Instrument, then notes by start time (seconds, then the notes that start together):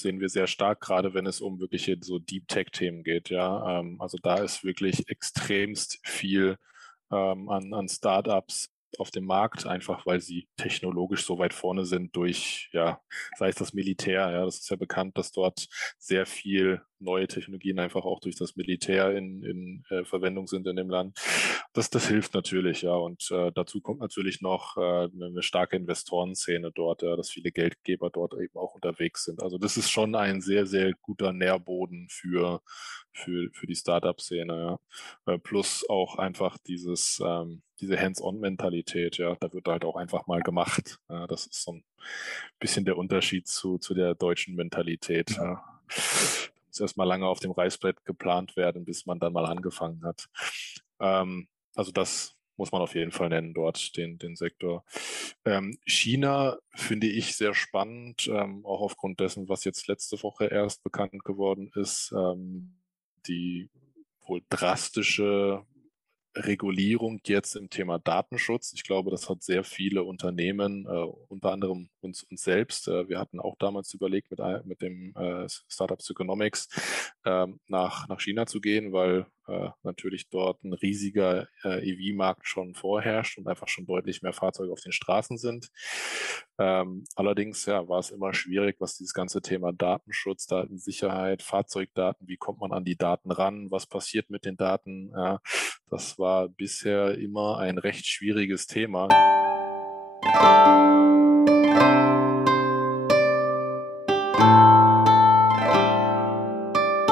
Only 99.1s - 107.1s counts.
guzheng
Already playing: G3 D5 E5 A5
99.11 G5
100.23 A5 C6
100.28 G5
100.34 D5 E5
100.40 A4 C5
100.45 G3 G4
100.65 D4
101.47 D5
101.64 A5 C6
101.71 E5 G5
101.77 C3 C5 D5
102.46 C5
103.10 D5
104.08 G4
104.34 A2 C5
104.40 A4
105.06 A4
105.50 C6
105.54 G5 A5
105.61 D5 E5
105.68 A4 C5
105.73 G3 G4
106.75 D5
107.08 A4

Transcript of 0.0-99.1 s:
sehen wir sehr stark, gerade wenn es um wirkliche so Deep Tech-Themen geht. Ja, ähm, also da ist wirklich extremst viel ähm, an, an Startups auf dem Markt, einfach weil sie technologisch so weit vorne sind durch, ja, sei es das Militär, ja, das ist ja bekannt, dass dort sehr viel neue Technologien einfach auch durch das Militär in, in äh, Verwendung sind in dem Land. Das, das hilft natürlich, ja. Und äh, dazu kommt natürlich noch äh, eine starke Investorenszene dort, ja, dass viele Geldgeber dort eben auch unterwegs sind. Also das ist schon ein sehr, sehr guter Nährboden für, für, für die Startup-Szene, ja. Äh, plus auch einfach dieses, ähm, diese Hands-on-Mentalität, ja, da wird halt auch einfach mal gemacht. Ja, das ist so ein bisschen der Unterschied zu, zu der deutschen Mentalität. Ja. ja muss erstmal lange auf dem Reißbrett geplant werden, bis man dann mal angefangen hat. Ähm, also das muss man auf jeden Fall nennen dort, den, den Sektor. Ähm, China finde ich sehr spannend, ähm, auch aufgrund dessen, was jetzt letzte Woche erst bekannt geworden ist. Ähm, die wohl drastische Regulierung jetzt im Thema Datenschutz. Ich glaube, das hat sehr viele Unternehmen, äh, unter anderem uns, uns selbst. Äh, wir hatten auch damals überlegt, mit, mit dem äh, Startup Psychonomics äh, nach, nach China zu gehen, weil äh, natürlich dort ein riesiger äh, EV-Markt schon vorherrscht und einfach schon deutlich mehr Fahrzeuge auf den Straßen sind. Ähm, allerdings ja, war es immer schwierig, was dieses ganze Thema Datenschutz, Datensicherheit, Fahrzeugdaten, wie kommt man an die Daten ran, was passiert mit den Daten. Ja, das war bisher immer ein recht schwieriges Thema,